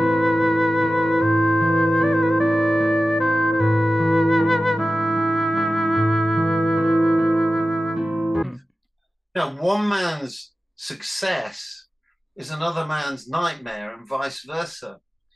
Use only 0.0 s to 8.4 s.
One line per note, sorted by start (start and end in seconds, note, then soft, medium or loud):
0.00 1.20 A2 soft
0.00 1.59 E3 soft
0.00 0.39 A3 soft
0.00 0.80 C4 soft
0.00 0.80 E4 soft
0.00 1.23 B4 soft
0.41 0.79 A3 soft
0.81 1.99 A3 soft
0.81 2.00 C4 soft
0.81 2.00 E4 soft
1.21 3.58 A2 soft
1.21 2.05 C5 soft
1.61 3.62 E3 soft
2.00 2.38 A3 soft
2.00 2.39 C4 soft
2.00 2.39 E4 soft
2.00 2.15 D5 soft
2.14 2.24 C5 soft
2.23 2.32 B4 soft
2.30 2.40 C5 soft
2.39 2.79 A3 soft
2.39 3.19 C4 soft
2.39 3.20 E4 soft
2.39 3.18 D5 soft
2.80 3.19 A3 soft
3.20 3.62 A3 soft
3.20 3.63 C4 soft
3.20 4.38 E4 soft
3.20 3.52 C5 soft
3.53 3.62 C5 soft
3.59 5.95 A2 soft
3.59 4.78 B4 soft
3.99 5.98 E3 soft
4.39 4.77 G#3 soft
4.39 4.77 D4 soft
4.39 4.78 E4 soft
4.78 5.15 G#3 soft
4.78 5.55 D4 soft
4.78 7.93 E4 soft
4.78 5.56 E4 soft
5.16 5.55 G#3 soft
5.56 5.99 G#3 soft
5.56 5.99 D4 soft
5.56 6.76 E4 soft
5.96 8.39 A2 soft
6.36 8.38 E3 soft
6.76 7.16 A3 soft
6.76 7.17 C4 soft
6.76 7.17 E4 soft
7.18 7.56 A3 soft
7.18 7.95 C4 soft
7.18 7.96 E4 soft
7.57 7.95 A3 soft
7.96 8.38 A3 soft
7.96 8.38 C4 soft
7.96 8.43 E4 soft
8.35 8.43 E2 soft
8.35 8.43 G#4 soft